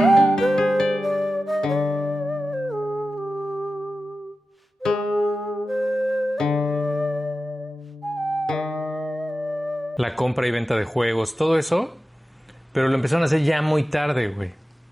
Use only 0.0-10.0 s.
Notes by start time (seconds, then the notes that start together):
Already playing: D3 G3 G5
0.17 D4
0.38 G4 C5
0.58 G#4
0.80 D5
1.03 D5
1.47 D#5
1.63 D3
1.69 D5
2.53 C5
2.73 G#4
3.13 G#4
3.18 G4
4.81 C5
4.85 G#3
4.91 G#4
5.67 C5
6.38 D3 D#5
6.44 D5
8.03 G#5
8.12 G#5
8.17 G5
8.49 D#3
8.53 D#5
9.29 D5